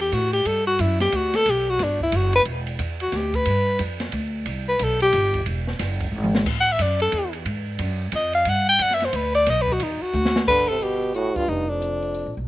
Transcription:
Already playing: upright bass E2
0.01 alto saxophone G4
0.12 upright bass A2, alto saxophone F#4, kick, hi-hat pedal, ride
0.33 alto saxophone G4, ride
0.45 upright bass G2, alto saxophone A4, kick, ride
0.67 alto saxophone F#4
0.79 upright bass F#2, alto saxophone E4, kick, hi-hat pedal, ride
1.00 alto saxophone G4, snare, ride
1.12 upright bass D2, alto saxophone F#4, kick, hi-hat pedal, ride
1.34 alto saxophone A4, snare, ride
1.46 upright bass B1, kick, ride
1.50 alto saxophone G4
1.70 alto saxophone F#4
1.79 upright bass G1, kick, snare, ride
1.83 alto saxophone D4
2.00 alto saxophone E4, kick
2.12 upright bass F#1, kick, hi-hat pedal, ride
2.16 alto saxophone F#4
2.33 alto saxophone B4, ride
2.45 upright bass E1, kick, ride
2.67 ride
2.79 upright bass E2, kick, hi-hat pedal, ride
3.00 alto saxophone F#4, ride
3.12 upright bass D2, kick, snare, hi-hat pedal, ride
3.16 alto saxophone G4
3.34 alto saxophone B4, kick, ride
3.45 upright bass G2, ride
3.79 upright bass F2, kick, hi-hat pedal, ride
4.00 snare, ride
4.12 upright bass D2, kick, ride
4.46 upright bass C2, kick, ride
4.69 alto saxophone B4
4.79 upright bass B1, kick, hi-hat pedal, ride
4.84 alto saxophone A4
5.00 alto saxophone G4, ride
5.13 upright bass G1, kick, hi-hat pedal, ride
5.34 kick, ride
5.46 upright bass E1, kick, ride
5.67 snare
5.79 upright bass F#1, kick, snare, hi-hat pedal, ride
6.00 kick, ride
6.12 upright bass G#1
6.24 mid tom
6.35 snare
6.46 upright bass A1, kick, crash
6.60 alto saxophone F#5
6.72 alto saxophone E5
6.79 upright bass F#2, alto saxophone D5, kick, hi-hat pedal, ride
7.00 alto saxophone A4, ride
7.12 upright bass E2, kick, hi-hat pedal, ride
7.33 ride
7.45 upright bass G#2, kick, ride
7.79 upright bass F#2, kick, ride
8.12 upright bass F2, alto saxophone D#5, kick, hi-hat pedal, ride
8.33 alto saxophone F5, ride
8.45 upright bass G2, alto saxophone F#5, kick, ride
8.69 alto saxophone G5
8.79 upright bass F#2, alto saxophone F#5, kick, hi-hat pedal, ride
8.91 alto saxophone E5, snare
9.00 snare, ride
9.05 alto saxophone C5
9.13 upright bass D2, alto saxophone B4, kick, hi-hat pedal, ride
9.35 alto saxophone D5, ride
9.46 upright bass B1, alto saxophone D#5, kick, snare, ride
9.62 alto saxophone B4
9.68 kick
9.73 alto saxophone F#4
9.80 upright bass E2, alto saxophone D#4, kick, ride
10.01 alto saxophone F#4, muted upright bass stroke
10.13 upright bass D2, hi-hat pedal
10.25 snare
10.36 snare
10.47 upright bass G1, trombone D3, alto saxophone B4, kick, crash
10.68 trombone C3, alto saxophone A4
10.81 trombone B2, alto saxophone G4, closed hi-hat
11.02 open hi-hat
11.14 trombone A2, alto saxophone F#4, closed hi-hat
11.36 trombone G2, alto saxophone F4, muted upright bass stroke, kick, open hi-hat
11.48 upright bass F1, trombone G2, alto saxophone D#4, kick, open hi-hat
11.69 trombone F2, alto saxophone D4
11.82 closed hi-hat
12.03 open hi-hat
12.14 open hi-hat
12.26 upright bass A1
12.37 upright bass B1

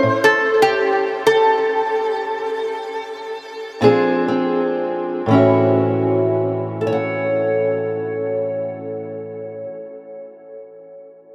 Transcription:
Already playing: resonator guitar played with a steel bar C5
0.03 steel-string acoustic guitar A2
0.24 resonator guitar played with a steel bar A4
0.62 resonator guitar played with a steel bar G4
1.27 resonator guitar played with a steel bar A4
3.81 steel-string acoustic guitar A#2 F3 C4 D4 G#4
4.28 steel-string acoustic guitar C4
5.26 steel-string acoustic guitar A2 E3
5.31 steel-string acoustic guitar C#4 E4 F#4
6.81 steel-string acoustic guitar A4
6.87 steel-string acoustic guitar C#5
6.93 steel-string acoustic guitar F#5

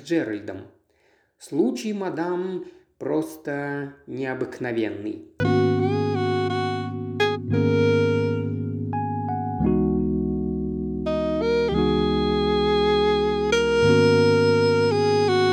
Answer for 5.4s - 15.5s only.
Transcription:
5.40 tine electric piano G#2 D#3 A#3 B3
5.45 tine electric piano C#4 F#4, tenor saxophone F#4
5.80 tenor saxophone G#4
6.16 tenor saxophone F#4
6.50 tenor saxophone F#4
7.20 tenor saxophone G#4
7.49 tine electric piano G#2 D#3 A#3
7.53 tine electric piano B3 C#4 G#4, tenor saxophone A#4
8.93 tine electric piano G#5
9.29 tine electric piano F#5
9.58 tine electric piano C#2 E3 G#3
9.63 tine electric piano B3 D#4 F#4
11.06 tenor saxophone D#4
11.42 tenor saxophone A#4
11.69 tine electric piano C#2 E3, tenor saxophone G4
11.74 tine electric piano G#3 B3 D#4, tenor saxophone G#4
11.79 tine electric piano F#4
13.52 tenor saxophone A#4
13.82 tine electric piano G#2 D#3 A#3
13.87 tine electric piano B3 C#4 F#4
14.91 tenor saxophone G#4
15.28 tenor saxophone F#4

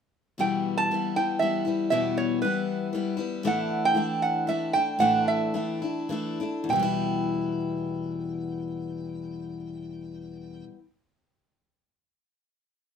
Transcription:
0.38 steel-string acoustic guitar E2 B2 E3 G3 B3 E4, resonator guitar played with a steel bar G5
0.77 resonator guitar played with a steel bar A5
0.91 steel-string acoustic guitar E3 G3 B3 E4
1.16 steel-string acoustic guitar E3 G3 B3 E4, resonator guitar played with a steel bar G5
1.39 steel-string acoustic guitar E3 G3 B3, resonator guitar played with a steel bar E5
1.44 steel-string acoustic guitar E4
1.65 steel-string acoustic guitar E3 G3 B3 E4
1.90 steel-string acoustic guitar E2 B2 E3 G3 B3 E4, resonator guitar played with a steel bar E5
2.18 resonator guitar played with a steel bar C#5
2.42 steel-string acoustic guitar E3 G3 B3, resonator guitar played with a steel bar B4
2.46 steel-string acoustic guitar E4
2.93 steel-string acoustic guitar E3 G3 B3 E4
3.17 steel-string acoustic guitar E3 G3 B3 E4
3.43 steel-string acoustic guitar A2 E3 A3 D4 E4
3.47 resonator guitar played with a steel bar F#5
3.85 resonator guitar played with a steel bar G5
3.95 steel-string acoustic guitar E3 A3 D4 E4
4.22 resonator guitar played with a steel bar F#5
4.47 steel-string acoustic guitar E3 A3 D4 E4, resonator guitar played with a steel bar E5
4.73 steel-string acoustic guitar A3 D4 E4, resonator guitar played with a steel bar G5
4.99 steel-string acoustic guitar A2 E3 A3 D4 E4, resonator guitar played with a steel bar F#5
5.28 resonator guitar played with a steel bar E5
5.54 steel-string acoustic guitar E3 A3 D4 E4
5.82 steel-string acoustic guitar A3 D4 E4
6.09 steel-string acoustic guitar E3 A3 D4 E4
6.40 steel-string acoustic guitar A3 D4 E4
6.64 steel-string acoustic guitar E2
6.69 steel-string acoustic guitar B2 E3, resonator guitar played with a steel bar G5
6.76 steel-string acoustic guitar G3 B3
6.83 steel-string acoustic guitar E4

